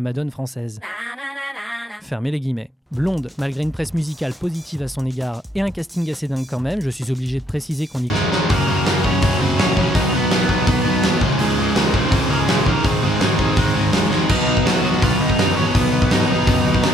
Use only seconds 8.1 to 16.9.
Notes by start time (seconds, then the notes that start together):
8.13 F1 G#2 D#3 G#3, snare
8.32 G#2 D#3 G#3, snare
8.50 F#1 F#2 C#3 F#3 A#3 A#4, kick, open hi-hat
8.68 F#1 F#2 C#3 F#3
8.86 F#1 F#2 C#3 F#3, snare, open hi-hat
9.04 F#1 F#2 C#3 F#3 C#4 C#5, kick
9.22 F#1 F#2 C#3 F#3, kick, open hi-hat
9.40 F#1 F#2 C#3 F#3 C4 C5
9.58 A#1 F#2 C#3 F#3 C#4 C#5, snare, open hi-hat
9.77 F#2 C#3 F#3, kick
9.95 B1 B2 F#3 B3 D#4 D#5, kick, open hi-hat
10.13 B1 B2 F#3 B3 B4
10.31 B1 B2 F#3 B3 B4, snare, open hi-hat
10.49 B1 B2 F#3 B3, kick
10.67 B1 B2 F#3 B3 B4, kick, open hi-hat
10.85 B1 B2 F#3 B3
11.03 D#2 B2 F#3 B3, snare, open hi-hat
11.21 C#2 G#2 C#3, kick
11.39 C#2 G#2 C#3 G#3 G#4, open hi-hat
11.58 C#2 G#2 C#3
11.76 C#2 G#2 C#3, snare, open hi-hat
11.93 C#2 G#2 C#3 C4 C5, kick
12.11 C#2 G#2 C#3, kick, open hi-hat
12.29 C#2 G#2 C#3 A#3 A#4
12.39 G#3 G#4
12.47 A#1 C#2 G#2 C#3, snare, open hi-hat
12.66 C#2 G#2 C#3 A#3 A#4, kick
12.84 G#1 G#2 D#3 G#3 C4 C5, kick, open hi-hat
13.03 G#1 G#2 D#3 G#3
13.20 G#1 G#2 D#3 G#3, snare, open hi-hat
13.39 G#1 G#2 D#3 G#3, kick
13.56 G#1 G#2 D#3 G#3, kick, open hi-hat
13.75 G#1 G#2 D#3 G#3
13.93 F#1 G#2 D#3 G#3, snare, open hi-hat
14.12 G#2 D#3 G#3, snare
14.29 B1 B2 F#3 B3 D#4 D#5, kick, crash
14.48 B1
14.57 kick
14.65 B1 B2 F#3 B3 F#4 F#5, snare, open hi-hat
14.84 B1 B2 F#3 B3
15.02 B1 B2 F#3 B3 F4 F5, kick, open hi-hat
15.20 B1 D#4 D#5
15.30 kick
15.38 F#2 B2 F#3 B3, snare, open hi-hat
15.56 G#1 B2 F#3 B3 C#4 C#5
15.74 B1 B2 F#3 B3 B4, kick, open hi-hat
15.94 B1
16.02 kick
16.11 G#2 B2 F#3 B3 D#4 D#5, snare, open hi-hat
16.29 B1 B2 F#3 B3
16.47 F#2 B2 F#3 B3, kick, open hi-hat
16.66 D#2
16.74 kick
16.83 G1 B2 F#3 B3, snare, open hi-hat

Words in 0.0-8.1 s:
madone française. Fermez les guillemets. Blonde, malgré une presse musicale positive à son égard et un casting assez dingue quand même, je suis obligé de préciser qu'on y